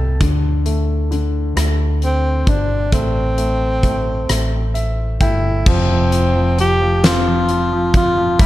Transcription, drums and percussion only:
0.21 kick, closed hi-hat
0.66 closed hi-hat
1.12 closed hi-hat
1.57 cross-stick, closed hi-hat
2.02 closed hi-hat
2.47 kick, closed hi-hat
2.92 kick, closed hi-hat
3.38 closed hi-hat
3.83 kick, closed hi-hat
4.29 cross-stick, closed hi-hat
4.75 closed hi-hat
5.21 kick, closed hi-hat
5.66 kick, crash
6.12 closed hi-hat
6.59 closed hi-hat
7.04 snare, closed hi-hat
7.49 closed hi-hat
7.94 kick, closed hi-hat
8.39 kick, closed hi-hat

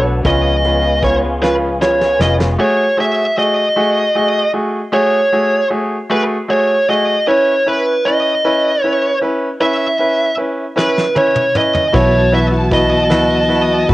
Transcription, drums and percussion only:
0.25 kick, closed hi-hat
0.65 closed hi-hat
1.03 kick, closed hi-hat
1.43 snare
1.82 snare
2.01 snare
2.21 snare
2.40 snare
10.78 snare
10.98 snare
11.16 high tom
11.36 mid tom
11.55 mid tom
11.75 floor tom
11.94 kick, ride
12.34 ride
12.72 kick, ride
13.10 snare, ride
13.50 ride
13.89 kick, ride

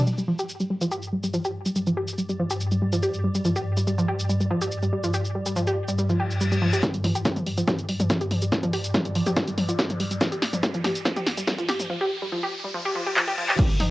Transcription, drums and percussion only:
0.07 shaker
0.18 shaker
0.39 shaker
0.49 shaker
0.60 shaker
0.81 shaker
0.91 shaker
1.02 shaker
1.23 shaker
1.34 shaker
1.45 shaker
1.66 shaker
1.76 shaker
1.87 shaker
2.08 shaker
2.18 shaker
2.29 shaker
2.50 shaker
2.61 shaker
2.71 shaker
2.93 shaker
3.03 shaker
3.14 shaker
3.35 shaker
3.45 shaker
3.56 shaker
3.77 shaker
3.87 shaker
3.98 shaker
4.19 shaker
4.29 shaker
4.40 shaker
4.62 shaker
4.72 shaker
4.83 shaker
5.04 shaker
5.14 shaker
5.25 shaker
5.46 shaker
5.56 shaker
5.67 shaker
5.88 shaker
5.98 shaker
6.09 shaker
6.31 shaker
6.41 shaker
6.52 shaker
6.73 shaker
6.83 kick, snare, closed hi-hat, shaker
6.94 closed hi-hat, shaker
7.04 open hi-hat, mid tom
7.15 closed hi-hat, shaker
7.25 kick, snare, closed hi-hat, shaker
7.36 closed hi-hat, mid tom, shaker
7.46 open hi-hat
7.57 closed hi-hat, shaker
7.67 kick, snare, closed hi-hat, mid tom, shaker
7.78 closed hi-hat, shaker
7.88 open hi-hat
8.00 closed hi-hat, mid tom, shaker
8.10 kick, snare, closed hi-hat, shaker
8.21 closed hi-hat, shaker
8.31 open hi-hat, mid tom
8.42 closed hi-hat, shaker
8.52 kick, snare, closed hi-hat, shaker
8.63 closed hi-hat, mid tom, shaker
8.73 open hi-hat
8.84 closed hi-hat, shaker
8.94 kick, snare, closed hi-hat, mid tom, shaker
9.05 closed hi-hat, shaker
9.15 open hi-hat
9.26 closed hi-hat, mid tom, shaker
9.36 kick, snare, closed hi-hat, shaker
9.47 closed hi-hat, shaker
9.57 open hi-hat, mid tom
9.69 closed hi-hat, shaker
9.79 kick, snare, closed hi-hat, shaker
9.90 closed hi-hat, mid tom, shaker
10.00 open hi-hat
10.11 closed hi-hat, shaker
10.21 kick, snare, closed hi-hat, mid tom, shaker
10.32 closed hi-hat, shaker
10.42 snare, open hi-hat
10.53 closed hi-hat, mid tom, shaker
10.63 kick, snare, closed hi-hat, shaker
10.74 closed hi-hat, shaker
10.84 snare, open hi-hat, mid tom
10.95 closed hi-hat, shaker
11.05 kick, snare, closed hi-hat, shaker
11.16 closed hi-hat, mid tom, shaker
11.27 snare, open hi-hat
11.37 closed hi-hat, shaker
11.48 kick, snare, closed hi-hat, mid tom, shaker
11.59 closed hi-hat, shaker
11.69 snare, open hi-hat
11.80 closed hi-hat, mid tom, shaker
13.17 clap
13.49 clap
13.59 kick, closed hi-hat, crash, ride, shaker
13.70 closed hi-hat, shaker
13.80 open hi-hat, mid tom

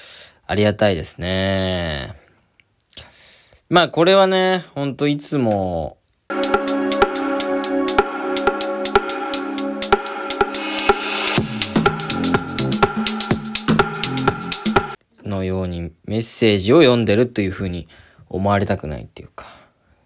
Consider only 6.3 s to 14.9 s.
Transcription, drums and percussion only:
6.44 closed hi-hat
6.54 cross-stick
6.68 closed hi-hat
6.92 closed hi-hat
7.02 cross-stick
7.16 closed hi-hat
7.40 closed hi-hat
7.64 closed hi-hat
7.88 closed hi-hat
7.98 cross-stick
8.37 closed hi-hat
8.47 cross-stick
8.61 closed hi-hat
8.85 closed hi-hat
8.95 cross-stick
9.09 closed hi-hat
9.34 closed hi-hat
9.58 closed hi-hat
9.82 closed hi-hat
9.92 cross-stick
10.06 closed hi-hat
10.30 closed hi-hat
10.41 cross-stick
10.55 closed hi-hat
10.79 closed hi-hat
10.89 cross-stick
11.03 closed hi-hat
11.27 closed hi-hat
11.38 kick, closed hi-hat, high conga, shaker
11.52 shaker
11.62 open hi-hat
11.76 closed hi-hat, high conga, low conga, shaker
11.86 kick, cross-stick, closed hi-hat, low conga, shaker
12.00 open hi-hat, shaker
12.10 open hi-hat
12.24 closed hi-hat, shaker
12.34 kick, cross-stick, closed hi-hat, shaker
12.48 shaker
12.59 open hi-hat, high conga
12.71 closed hi-hat, high conga, shaker
12.82 kick, cross-stick, closed hi-hat, shaker
12.96 high conga, shaker
13.07 open hi-hat
13.21 closed hi-hat, shaker
13.31 kick, closed hi-hat, high conga, shaker
13.45 shaker
13.55 open hi-hat
13.68 closed hi-hat, high conga, low conga, shaker
13.79 kick, cross-stick, closed hi-hat, low conga, shaker
13.93 shaker
14.04 open hi-hat
14.17 closed hi-hat, shaker
14.27 kick, cross-stick, closed hi-hat, shaker
14.41 shaker
14.52 open hi-hat
14.65 closed hi-hat, high conga, shaker
14.76 kick, cross-stick, closed hi-hat, shaker
14.90 shaker

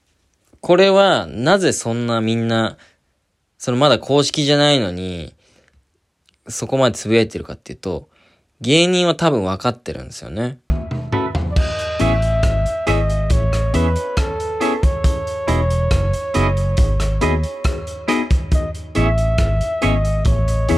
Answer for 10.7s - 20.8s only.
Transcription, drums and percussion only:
10.91 mid tom
11.12 mid tom
11.35 floor tom
11.56 kick, crash
11.79 closed hi-hat
11.99 closed hi-hat
12.22 closed hi-hat
12.43 kick, cross-stick, closed hi-hat
12.66 closed hi-hat
12.87 closed hi-hat
13.10 closed hi-hat
13.30 kick, closed hi-hat
13.53 cross-stick, closed hi-hat
13.74 closed hi-hat
13.96 closed hi-hat
14.17 kick, cross-stick, closed hi-hat
14.40 closed hi-hat
14.61 closed hi-hat
14.83 kick, closed hi-hat
15.04 kick, closed hi-hat
15.27 closed hi-hat
15.48 closed hi-hat
15.70 closed hi-hat
15.91 kick, cross-stick, closed hi-hat
16.13 closed hi-hat
16.34 closed hi-hat
16.57 closed hi-hat
16.77 kick, closed hi-hat
17.00 cross-stick, closed hi-hat
17.21 closed hi-hat
17.43 closed hi-hat
17.64 kick, cross-stick, closed hi-hat
17.87 closed hi-hat
18.08 cross-stick, closed hi-hat
18.30 kick, closed hi-hat
18.52 kick, closed hi-hat
18.75 closed hi-hat
18.95 closed hi-hat
19.18 closed hi-hat
19.38 kick, cross-stick, closed hi-hat
19.61 closed hi-hat
19.82 closed hi-hat
20.05 closed hi-hat
20.25 kick, closed hi-hat
20.48 closed hi-hat
20.69 closed hi-hat

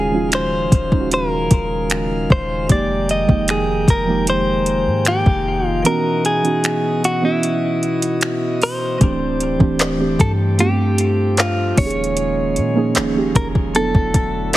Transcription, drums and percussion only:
0.32 finger snap, closed hi-hat
0.72 kick, closed hi-hat
0.92 kick
1.11 closed hi-hat
1.51 kick, closed hi-hat
1.90 finger snap, closed hi-hat
2.30 kick
2.69 kick, closed hi-hat
3.09 closed hi-hat
3.29 kick
3.48 finger snap, closed hi-hat
3.88 kick, closed hi-hat
4.27 closed hi-hat
4.66 closed hi-hat
5.05 finger snap, closed hi-hat
5.26 kick
5.85 closed hi-hat
6.25 closed hi-hat
6.45 closed hi-hat
6.64 finger snap, closed hi-hat
7.04 closed hi-hat
7.43 closed hi-hat
7.83 closed hi-hat
8.02 closed hi-hat
8.21 finger snap, closed hi-hat
8.62 open hi-hat
9.01 kick, closed hi-hat
9.40 closed hi-hat
9.60 kick
9.79 clap, closed hi-hat
10.19 kick, closed hi-hat
10.59 closed hi-hat
10.98 closed hi-hat
11.37 clap, closed hi-hat
11.77 kick, closed hi-hat, open hi-hat
11.90 closed hi-hat
12.04 closed hi-hat
12.17 closed hi-hat
12.56 closed hi-hat
12.95 clap, closed hi-hat
13.35 kick, closed hi-hat
13.55 kick
13.75 closed hi-hat
13.95 kick
14.14 kick, closed hi-hat
14.53 closed hi-hat

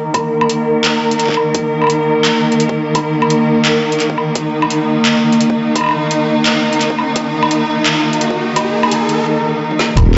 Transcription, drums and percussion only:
0.14 kick, closed hi-hat, low woodblock
0.41 low woodblock
0.49 closed hi-hat
0.84 clap, closed hi-hat
1.11 closed hi-hat
1.20 clap, closed hi-hat
1.24 clap
1.29 kick, clap
1.33 clap
1.37 low woodblock
1.55 kick, closed hi-hat
1.82 low woodblock
1.84 low woodblock
1.87 closed hi-hat, low woodblock
2.25 clap, closed hi-hat
2.52 closed hi-hat
2.60 closed hi-hat
2.69 kick
2.95 kick, closed hi-hat, low woodblock
3.22 low woodblock
3.30 closed hi-hat
3.65 clap, closed hi-hat
3.92 closed hi-hat
4.00 clap, closed hi-hat
4.10 kick
4.18 low woodblock
4.35 kick, closed hi-hat
4.62 low woodblock
4.70 closed hi-hat
5.05 clap, closed hi-hat
5.32 closed hi-hat
5.41 closed hi-hat
5.50 kick
5.76 kick, closed hi-hat, low woodblock
5.78 low woodblock
5.81 low woodblock
5.84 low woodblock
5.86 low woodblock
5.89 low woodblock
5.91 low woodblock
6.11 closed hi-hat
6.46 clap, closed hi-hat
6.73 closed hi-hat
6.81 clap, closed hi-hat
6.90 kick
6.99 low woodblock
7.16 kick, closed hi-hat
7.43 low woodblock
7.51 closed hi-hat
7.86 clap, closed hi-hat
8.13 closed hi-hat
8.21 closed hi-hat
8.30 kick
8.56 kick, closed hi-hat, low woodblock
8.83 low woodblock
8.91 closed hi-hat
9.09 closed hi-hat
9.71 high tom
9.79 snare
9.89 mid tom
9.97 kick, closed hi-hat, low woodblock

